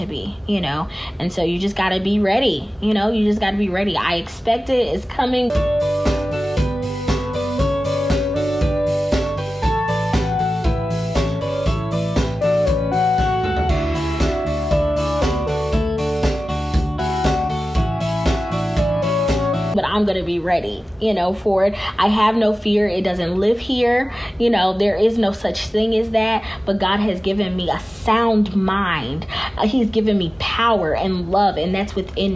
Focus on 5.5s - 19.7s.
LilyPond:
<<
  \new Staff \with { instrumentName = "Soft synth lead" } { \time 4/4 \key d \major \tempo 4 = 118 d''2 b'2 | cis''4. d''2 r8 | a''4 fis''4 e''4 cis''4 | e''4 r8 d''8 cis''8 fis''4. |
e''2 d''4 b'8 a'8~ | a'4. r4 fis''4 r8 | e''2 d''8 cis''4 e''8 | }
  \new Staff \with { instrumentName = "Clean electric guitar" } { \time 4/4 \key d \major <a' cis''>8 <b' d''>8 <g' b'>8 <fis' a'>8 <g' b'>4 <a' cis''>8 <b' d''>8 | <a' cis''>8 <b' d''>8 <g' b'>8 <fis' a'>8 <g' b'>4 <a' cis''>8 <g' b'>8 | <a' cis''>8 <b' d''>8 <g' b'>8 <fis' a'>8 <g' b'>4 <a' cis''>8 <b' d''>8 | <a' cis''>8 <b' d''>8 <g' b'>8 <fis' a'>8 <g' b'>4 <a' cis''>8 <fis' a'>8 |
<d' fis'>8 <cis' e'>8 <d' fis'>8 <d' fis'>8 <a e'>8 <cis' e'>8 <d' fis'>8 <d' fis'>8 | <a e'>8 <d' fis'>4 <d' fis'>4 <cis' e'>8 <d' fis'>8 <fis' a'>8 | <cis' fis'>8 <cis' e'>8 <cis' fis'>8 <d' fis'>8 <cis' e'>8 <cis' e'>8 <cis' fis'>8 <d' fis'>8 | }
  \new Staff \with { instrumentName = "Picked electric bass" } { \clef bass \time 4/4 \key d \major g,,8 g,,8 g,,8 g,,8 g,,8 g,,8 g,,8 fis,,8 | g,,8 g,,8 g,,8 g,,8 g,,8 g,,8 g,,8 g,,8 | a,,8 a,,8 a,,8 a,,8 a,,8 a,,8 a,,8 g,,8 | a,,8 a,,8 a,,8 a,,8 a,,8 a,,8 a,,8 cis,8 |
d,8 d,8. r16 d,8 d,8 d,8 d,8 d,8 | d,8 d,8. r16 d,8 d,8 d,8 d,8 d,8 | a,,8 a,,8. r16 a,,8 a,,8 a,,8 a,,8 a,,8 | }
  \new DrumStaff \with { instrumentName = "Drums" } \drummode { \time 4/4 <hh bd>8 hho8 <hh bd sn>8 hho8 <hh bd>8 hho8 <hh bd sn>8 hho8 | <hh bd>8 hho8 <hh bd sn>8 hho8 <hh bd>8 hho8 <hh bd sn>8 hho8 | <hh bd>8 hho8 <hh bd sn>8 hho8 <hh bd>8 hho8 <hh bd sn>8 hho8 | <hh bd>8 hho8 <hh bd sn>8 hho8 <hh bd>8 hho8 <bd sn>8 toml16 tomfh16 |
<cymc bd>8 hho8 <hh bd sn>8 hho8 <hh bd>8 hho8 <hh bd sn>8 hho8 | <hh bd>8 hho8 <hh bd sn>8 hho8 <hh bd>8 hho8 <hh bd sn>8 hho8 | <hh bd>8 hho8 <hh bd sn>8 hho8 <hh bd>8 hho8 <hh bd sn>8 hho8 | }
>>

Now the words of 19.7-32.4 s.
but I'm gonna be ready, you know, for it. I have no fear. It doesn't live here. You know, there is no such thing as that. But God has given me a sound mind. Uh, he's given me power and love, and that's within